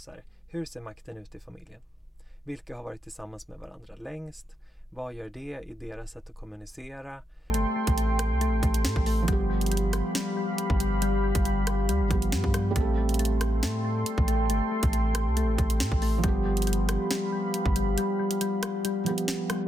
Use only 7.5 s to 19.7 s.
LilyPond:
<<
  \new Staff \with { instrumentName = "Ambient pad" } { \time 4/4 \key g \mixolydian \tempo 4 = 138 <a' g'' c'''>1 | <g' f'' b''>1~ | <g' f'' b''>1 | <a' g'' c'''>1~ |
<a' g'' c'''>1 | <g' f'' b''>1~ | <g' f'' b''>1 | }
  \new Staff \with { instrumentName = "Felt piano" } { \time 4/4 \key g \mixolydian <g c' a'>1 | <f b g'>1~ | <f b g'>2~ <f b g'>8 <f b g'>4. | <g c' a'>1~ |
<g c' a'>1 | <f b g'>1~ | <f b g'>2~ <f b g'>8 <f b g'>4. | }
  \new Staff \with { instrumentName = "Synth keys" } { \clef bass \time 4/4 \key g \mixolydian a8 a8 a4 a8 a4 a8 | g8 g8 g4 g8 g4 g8 | g8 g8 g4 g8 g4 g8 | a8 a8 a4 a8 a4 a8 |
a8 a8 a4 a8 a4 a8 | g8 g8 g4 g8 g4 g8 | g8 g8 g4 g8 g4 g8 | }
  \new Staff \with { instrumentName = "808-style bass" } { \clef bass \time 4/4 \key g \mixolydian g,,16 r8 a,,4 c,16. a,,16. a,,8 a,16 a,,8. | r2. r16 g,,8.~ | g,,8. g,,4~ g,,16 d,16 g,,16 g,,8 g,16 g,8. | a,,2 a,4 r16 a,,8. |
g,,16 r8 a,,4 c,16. a,,16. a,,8 a,16 a,,8. | g,,4.~ g,,16 r4. g,,8. | r1 | }
  \new DrumStaff \with { instrumentName = "Drums" } \drummode { \time 4/4 hh8. <hh bd>16 hh8 <hh ss>8 hh8 <hh bd>16 hh16 sn16 bd16 hho8 | <hh bd>8. hh32 hh32 hh32 hh16. <hh ss>8 sn4 hh16 bd16 hh8 | hh8. <hh bd>16 hh8 <hh ss>8 hh8 <hh bd>16 hh16 sn16 bd16 <hh ss>8 | <hh bd>8. hh32 hh32 hh32 hh16. <hh ss>8 sn4 hh16 bd16 hh8 |
hh8. <hh bd>16 hh8 <hh ss>8 hh8 <hh bd>16 hh16 sn16 bd16 hho8 | <hh bd>8. hh32 hh32 hh32 hh16. <hh ss>8 sn4 hh16 bd16 hh8 | hh8. hh16 hh8 <hh ss>8 hh8 hh16 hh16 sn8 <hh ss>8 | }
>>